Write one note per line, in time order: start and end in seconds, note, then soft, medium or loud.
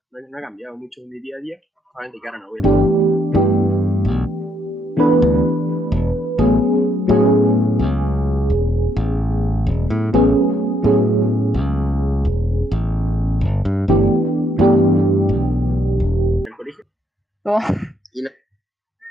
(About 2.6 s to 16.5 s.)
2.63 2.83 G1 loud
2.63 3.28 E3 medium
2.63 3.29 A3 medium
2.63 3.29 B3 medium
2.63 3.29 D4 medium
2.63 3.29 G4 medium
3.33 4.06 G2 medium
3.33 4.93 E3 medium
3.33 4.93 A3 medium
3.33 4.94 B3 medium
3.33 4.94 D4 medium
3.33 4.94 G4 medium
4.05 4.23 B1 medium
4.97 6.33 E3 medium
4.97 6.33 A3 medium
4.97 6.33 B3 medium
4.97 6.34 D4 medium
4.97 6.34 B4 loud
5.22 5.40 D2 loud
5.92 6.11 E1 loud
6.38 6.57 A1 loud
6.38 7.04 F#3 medium
6.38 7.04 A3 medium
6.38 7.04 B3 medium
6.38 7.04 C#4 medium
6.38 7.04 G#4 medium
7.08 7.81 A2 medium
7.08 10.07 F#3 medium
7.08 10.08 A3 medium
7.08 10.08 B3 medium
7.08 10.09 C#4 medium
7.08 10.09 G#4 loud
7.79 8.51 C#2 medium
8.50 8.87 E1 medium
8.97 9.68 A1 loud
9.67 9.85 E1 loud
9.90 10.09 A2 loud
10.13 10.32 A1 loud
10.13 10.78 F#3 medium
10.13 10.79 A3 medium
10.13 10.79 B3 medium
10.13 10.79 C#4 medium
10.13 10.79 G#4 medium
10.83 11.56 A2 medium
10.83 13.38 F#3 medium
10.83 13.39 A3 medium
10.83 13.39 B3 medium
10.83 13.40 C#4 medium
10.83 13.40 G#4 medium
11.54 12.26 C#2 medium
12.25 12.62 E1 medium
12.71 13.43 A1 loud
13.41 13.60 G1 loud
13.65 13.84 G2 medium
13.88 14.07 G1 medium
13.88 14.54 E3 medium
13.88 14.54 A3 medium
13.88 14.54 B3 medium
13.88 14.54 D4 medium
13.88 14.54 G4 medium
14.58 15.31 G2 medium
14.58 16.45 E3 medium
14.58 16.45 A3 medium
14.58 16.45 B3 medium
14.58 16.45 D4 medium
14.58 16.45 G4 loud
15.29 16.02 B1 medium
16.00 16.37 E1 medium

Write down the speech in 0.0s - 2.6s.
No, no ha cambiado mucho mi día a día. Solamente que ahora no voy